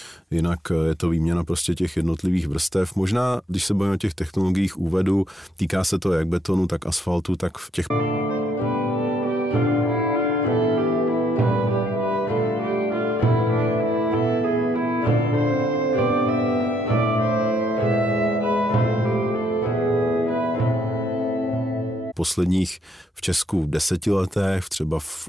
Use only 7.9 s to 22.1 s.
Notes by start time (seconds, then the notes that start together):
Already playing: D3 A3 D4 F4 A4 D5 F5
7.99 A4
8.30 C5
8.57 G3 B3 D4 G4 G5
8.62 B4, frame drum
8.92 A4
9.23 G4, frame drum
9.51 D3 F3 D4 A4 F5, frame drum
9.55 D3 F4
9.85 E4
10.15 F4
10.43 E3 B3 E4 G4 A4, frame drum
10.47 E5
10.78 G4
11.07 E4, frame drum
11.36 G2 G3 D4 G4 B4 D5, frame drum
11.69 G4
11.85 E5 F5
11.98 B4
12.27 D3 A3 D4 F4 A4 F5, frame drum
12.31 A3
12.61 G4
12.92 F4, frame drum
13.19 E3 A3 B3 E4 E5, frame drum
13.23 A3
13.52 D4
13.82 E4
14.11 B3 E4 A4 E5, frame drum
14.44 G#4
14.74 E4, frame drum
15.02 D3 D4 F4 A4
15.07 F5, frame drum
15.35 C5
15.52 C4
15.93 G2 D4 G4 B4
15.98 G2 B3 D5 G5, frame drum
16.29 E5
16.60 frame drum
16.86 A2 A3 E4 A4 D5 E5
16.90 frame drum
17.20 C5
17.76 G#3 B3 E4 G#4 E5
17.81 E2 E5, frame drum
18.43 B4, frame drum
18.69 F2 A3 C4 A4
18.74 C5 F5, frame drum
19.05 G4
19.35 A4
19.62 E2 B3 E4 G#4
19.66 E2 B3 E5, frame drum
20.29 B4, frame drum
20.54 C4 E4
20.58 A2 C4 A4 E5, frame drum
21.53 frame drum